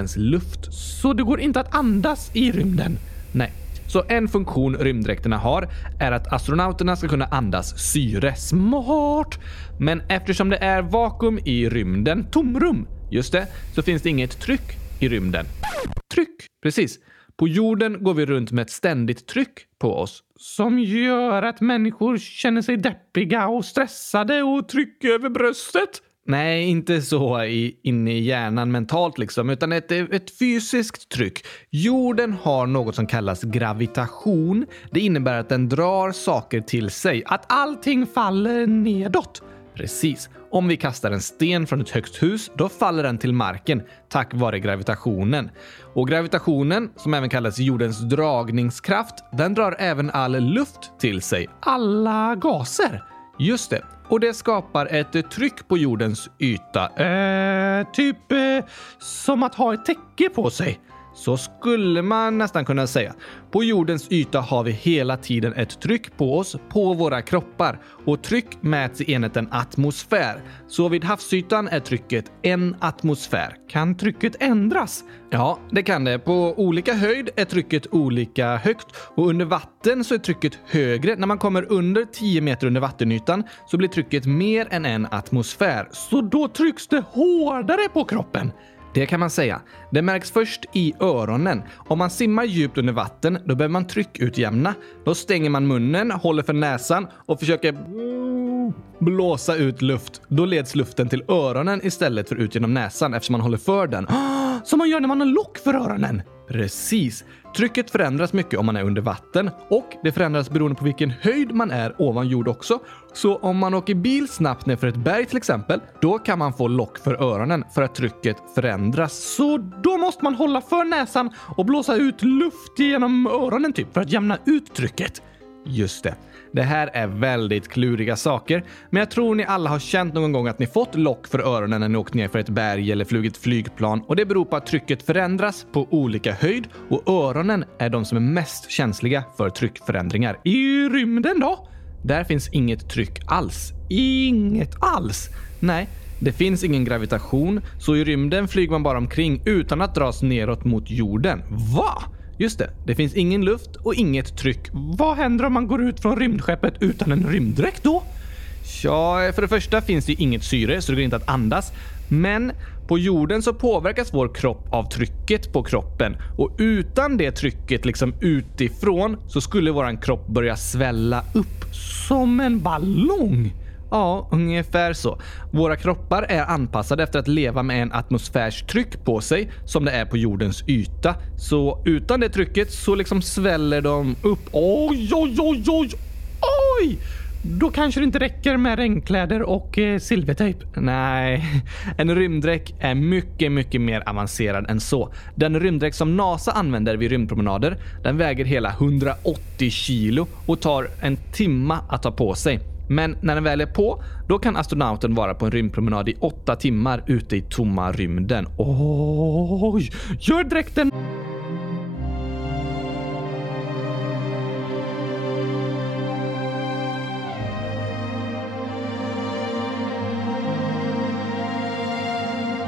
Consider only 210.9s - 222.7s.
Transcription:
Already playing: C3 G3 C4 D#4 C5 F5 G5
211.04 D#3
211.50 F3 G4
211.97 C2 C3 G3 C4 D4 C5 F5
212.44 D3
212.88 C5
213.32 D#5 G5
213.77 D6
214.21 G4
214.66 C3 D5
215.12 D4
215.58 C5
216.05 G5
216.50 D5
216.94 G4
217.38 G#1 G#2 A#3 C4 D#5
217.82 A#3
218.26 C5
218.48 C5
218.68 A#4 D5 A#5
219.13 A#4
219.56 A#3
219.99 G#2 C5
220.45 D#3
220.91 C5
221.37 F5 A#5
221.81 A#4
222.24 A#3

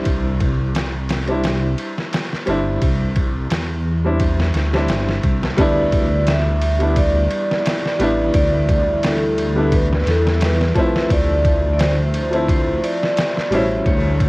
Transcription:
Already playing: G3 C4 D4 E4
0.05 C2, kick, ride
0.40 kick, ride
0.75 snare, ride
1.09 snare, ride
1.28 G3 C4 D4 E4, ride
1.44 snare, ride
1.78 ride
1.98 snare
2.13 snare, ride
2.33 snare
2.46 G1 G3 C4 D4 E4, ride
2.82 C2, kick, ride
3.16 kick, ride
3.50 E2, snare, ride
4.04 G3 C4 D4 E4
4.20 kick, ride
4.40 snare
4.54 D2, snare, ride
4.73 G3 C4 D4, snare
4.77 E4
4.88 G1, snare, ride
5.09 snare
5.23 C2, kick, ride
5.43 snare
5.57 D2 G3 B3 D4 E4 D5 E5, kick, ride
5.61 E4
5.92 kick, ride
6.27 E5, snare, ride
6.61 ride
6.79 G3 B3 D4, ride
6.83 E4
6.96 D5, kick, ride
7.31 ride
7.51 snare
7.66 snare, ride
7.86 snare
7.99 A1 G3 B3 D4, ride
8.03 E4
8.34 D2 D5, kick, ride
8.69 kick, ride
9.03 D2 A4, snare, ride
9.38 ride
9.55 G3 B3 D4 E4
9.72 B4, kick, ride
9.93 snare
10.06 E2 A4, snare, ride
10.27 snare
10.41 B4, snare, ride
10.61 snare
10.75 F3 A3 C4, kick, ride
10.79 E4
10.96 snare
11.10 D2 F3 C5 D5, kick, ride
11.45 kick, ride
11.73 D5
11.79 C5, snare, ride
12.14 ride
12.31 F3 A3 C4, ride
12.35 E4
12.48 C5, kick, ride
12.83 D5, ride
13.03 snare
13.17 snare, ride
13.37 snare
13.51 A1 B2 G3 C#4 C5, ride
13.55 E4
13.86 D2 B3 G4 C#5, kick, ride
14.20 kick, ride

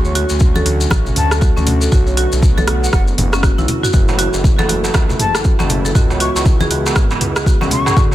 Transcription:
Already playing: D2 D3 F#3 A3 C#4 F#4
0.05 C#5, shekere
0.15 F#4, open hi-hat
0.29 D2, shekere
0.39 kick, low conga, shekere
0.55 A4, high conga, shekere
0.66 D2 F#4, open hi-hat, high conga
0.81 shekere
0.90 A1, kick, cross-stick, high conga, shekere
1.06 low conga, shekere
1.16 D2 A5, mid tom, open hi-hat
1.31 A4, cross-stick, shekere
1.41 F#4, kick, shekere
1.57 D2 C#4, high conga, shekere
1.67 open hi-hat, low conga
1.81 A4, shekere
1.92 B1 F#3 B3 F#4, kick, mid tom, shekere
2.07 C#5, shekere
2.17 F#4, open hi-hat
2.32 B1, shekere
2.42 kick, low conga, shekere
2.58 A4, high conga, shekere
2.67 B1 F#4, cross-stick, open hi-hat, high conga
2.83 F#5, shekere
2.92 F#1 F#5, kick, cross-stick, shekere
3.07 shekere
3.18 F#1, mid tom, open hi-hat, high conga, low conga
3.33 C#4, cross-stick, shekere
3.43 F#4, kick, cross-stick, shekere
3.58 B1 E4, high conga, shekere
3.68 open hi-hat, low conga
3.83 F#4, mid tom, shekere
3.93 F#1 C#3 E3 A3 E4 F#4, kick, mid tom, darbuka dum, shekere
4.08 C#5, darbuka tek, shekere
4.19 F#4, open hi-hat
4.34 F#1, darbuka tek, shekere
4.44 kick, low conga, shekere
4.59 A4, high conga, darbuka tek, shekere
4.69 F#1 F#4, open hi-hat, high conga
4.84 darbuka tek, shekere
4.94 C#2, kick, cross-stick, darbuka ka, high conga, shekere
5.09 darbuka tek, low conga, shekere
5.19 F#1 A5, mid tom, open hi-hat
5.35 A4, cross-stick, darbuka tek, shekere
5.44 F#4, kick, shekere
5.59 F#1 C#4, darbuka tek, high conga, shekere
5.69 open hi-hat, low conga
5.85 A4, darbuka tek, shekere
5.95 C#2 G#3 B3 F#4, kick, mid tom, darbuka dum, shekere
6.10 C#5, darbuka tek, shekere
6.20 F#4 C#6, open hi-hat
6.35 C#2 C#6, darbuka tek, shekere
6.45 kick, low conga, shekere
6.60 G#4, high conga, darbuka tek, shekere
6.71 C#2 F#4, open hi-hat, high conga
6.86 darbuka tek, shekere
6.96 G#1, kick, cross-stick, shekere
7.11 darbuka ka, darbuka tek, shekere
7.21 C#2, mid tom, open hi-hat
7.36 G#4, cross-stick, darbuka tek, shekere
7.46 F#4, kick, shekere
7.61 C#2 C#4, darbuka tek, high conga, shekere
7.71 C#6, open hi-hat, low conga
7.86 G#4, mid tom, darbuka ka, darbuka tek, shekere
7.96 D2 D3 F#3 A3 C#4 F#4, kick, mid tom, darbuka dum, shekere
8.11 darbuka tek

